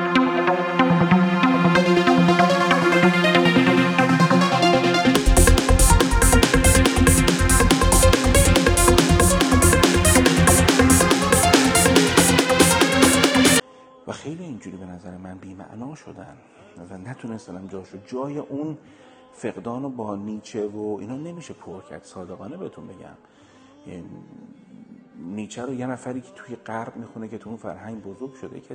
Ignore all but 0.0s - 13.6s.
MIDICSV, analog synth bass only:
0, 0, Header, 1, 2, 480
1, 0, Start_track
1, 0, Tempo, 425532
1, 54, Time_signature, 4, 2, 24, 8
1, 15339, End_track
2, 0, Start_track
2, 0, Title_t, "Analog synth bass"
2, 0, Program_c, 0, 38
2, 5934, Note_on_c, 0, 29, 88
2, 6003, Note_off_c, 0, 29, 0
2, 6054, Note_on_c, 0, 29, 101
2, 6123, Note_off_c, 0, 29, 0
2, 6174, Note_on_c, 0, 29, 87
2, 6243, Note_off_c, 0, 29, 0
2, 6413, Note_on_c, 0, 29, 87
2, 6483, Note_off_c, 0, 29, 0
2, 6533, Note_on_c, 0, 29, 102
2, 6603, Note_off_c, 0, 29, 0
2, 6653, Note_on_c, 0, 29, 90
2, 6722, Note_off_c, 0, 29, 0
2, 6894, Note_on_c, 0, 29, 88
2, 6963, Note_off_c, 0, 29, 0
2, 7013, Note_on_c, 0, 29, 97
2, 7082, Note_off_c, 0, 29, 0
2, 7134, Note_on_c, 0, 29, 88
2, 7203, Note_off_c, 0, 29, 0
2, 7374, Note_on_c, 0, 29, 86
2, 7443, Note_off_c, 0, 29, 0
2, 7494, Note_on_c, 0, 29, 99
2, 7563, Note_off_c, 0, 29, 0
2, 7614, Note_on_c, 0, 29, 91
2, 7683, Note_off_c, 0, 29, 0
2, 7854, Note_on_c, 0, 29, 88
2, 7923, Note_off_c, 0, 29, 0
2, 7973, Note_on_c, 0, 29, 104
2, 8043, Note_off_c, 0, 29, 0
2, 8094, Note_on_c, 0, 29, 89
2, 8163, Note_off_c, 0, 29, 0
2, 8334, Note_on_c, 0, 29, 86
2, 8403, Note_off_c, 0, 29, 0
2, 8453, Note_on_c, 0, 29, 102
2, 8522, Note_off_c, 0, 29, 0
2, 8573, Note_on_c, 0, 29, 97
2, 8643, Note_off_c, 0, 29, 0
2, 8814, Note_on_c, 0, 29, 86
2, 8883, Note_off_c, 0, 29, 0
2, 8933, Note_on_c, 0, 29, 98
2, 9003, Note_off_c, 0, 29, 0
2, 9054, Note_on_c, 0, 29, 91
2, 9123, Note_off_c, 0, 29, 0
2, 9294, Note_on_c, 0, 29, 89
2, 9363, Note_off_c, 0, 29, 0
2, 9413, Note_on_c, 0, 29, 97
2, 9483, Note_off_c, 0, 29, 0
2, 9534, Note_on_c, 0, 29, 91
2, 9603, Note_off_c, 0, 29, 0
2, 9774, Note_on_c, 0, 29, 89
2, 9843, Note_off_c, 0, 29, 0
2, 9893, Note_on_c, 0, 29, 101
2, 9963, Note_off_c, 0, 29, 0
2, 10014, Note_on_c, 0, 29, 89
2, 10083, Note_off_c, 0, 29, 0
2, 10253, Note_on_c, 0, 29, 90
2, 10322, Note_off_c, 0, 29, 0
2, 10373, Note_on_c, 0, 29, 104
2, 10443, Note_off_c, 0, 29, 0
2, 10494, Note_on_c, 0, 29, 93
2, 10563, Note_off_c, 0, 29, 0
2, 10734, Note_on_c, 0, 29, 86
2, 10803, Note_off_c, 0, 29, 0
2, 10854, Note_on_c, 0, 29, 99
2, 10923, Note_off_c, 0, 29, 0
2, 10974, Note_on_c, 0, 29, 90
2, 11043, Note_off_c, 0, 29, 0
2, 11214, Note_on_c, 0, 29, 86
2, 11283, Note_off_c, 0, 29, 0
2, 11334, Note_on_c, 0, 29, 102
2, 11403, Note_off_c, 0, 29, 0
2, 11454, Note_on_c, 0, 29, 91
2, 11523, Note_off_c, 0, 29, 0
2, 11694, Note_on_c, 0, 29, 92
2, 11763, Note_off_c, 0, 29, 0
2, 11814, Note_on_c, 0, 29, 107
2, 11883, Note_off_c, 0, 29, 0
2, 11934, Note_on_c, 0, 29, 87
2, 12003, Note_off_c, 0, 29, 0
2, 12174, Note_on_c, 0, 29, 88
2, 12243, Note_off_c, 0, 29, 0
2, 12294, Note_on_c, 0, 29, 102
2, 12363, Note_off_c, 0, 29, 0
2, 12414, Note_on_c, 0, 29, 92
2, 12483, Note_off_c, 0, 29, 0
2, 12654, Note_on_c, 0, 29, 84
2, 12723, Note_off_c, 0, 29, 0
2, 12774, Note_on_c, 0, 29, 100
2, 12843, Note_off_c, 0, 29, 0
2, 12894, Note_on_c, 0, 29, 91
2, 12963, Note_off_c, 0, 29, 0
2, 13134, Note_on_c, 0, 29, 86
2, 13203, Note_off_c, 0, 29, 0
2, 13254, Note_on_c, 0, 29, 97
2, 13323, Note_off_c, 0, 29, 0
2, 13374, Note_on_c, 0, 29, 90
2, 13443, Note_off_c, 0, 29, 0
2, 13614, Note_on_c, 0, 29, 87
2, 13683, Note_off_c, 0, 29, 0
2, 13734, Note_on_c, 0, 29, 104
2, 13803, Note_off_c, 0, 29, 0
2, 13854, Note_on_c, 0, 29, 92
2, 13923, Note_off_c, 0, 29, 0
2, 14094, Note_on_c, 0, 29, 85
2, 14163, Note_off_c, 0, 29, 0
2, 14214, Note_on_c, 0, 29, 104
2, 14283, Note_off_c, 0, 29, 0
2, 14334, Note_on_c, 0, 29, 94
2, 14403, Note_off_c, 0, 29, 0
2, 14574, Note_on_c, 0, 29, 88
2, 14643, Note_off_c, 0, 29, 0
2, 14694, Note_on_c, 0, 29, 97
2, 14763, Note_off_c, 0, 29, 0
2, 14813, Note_on_c, 0, 29, 91
2, 14882, Note_off_c, 0, 29, 0
2, 15054, Note_on_c, 0, 29, 88
2, 15123, Note_off_c, 0, 29, 0
2, 15174, Note_on_c, 0, 29, 96
2, 15243, Note_off_c, 0, 29, 0
2, 15294, Note_on_c, 0, 29, 95
2, 15339, Note_off_c, 0, 29, 0
2, 15339, End_track
0, 0, End_of_file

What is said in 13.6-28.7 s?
و خیلی اینجوری به نظر من بیمعنا شدن و نتونستن جاشو. جای اون فقدان و با نیچه و اینا نمیشه پر کرد. صادقانه بهتون بگم. نیچه رو یه نفری که توی غرب می‌خونه که تو اون فرهنگ بزرگ شده که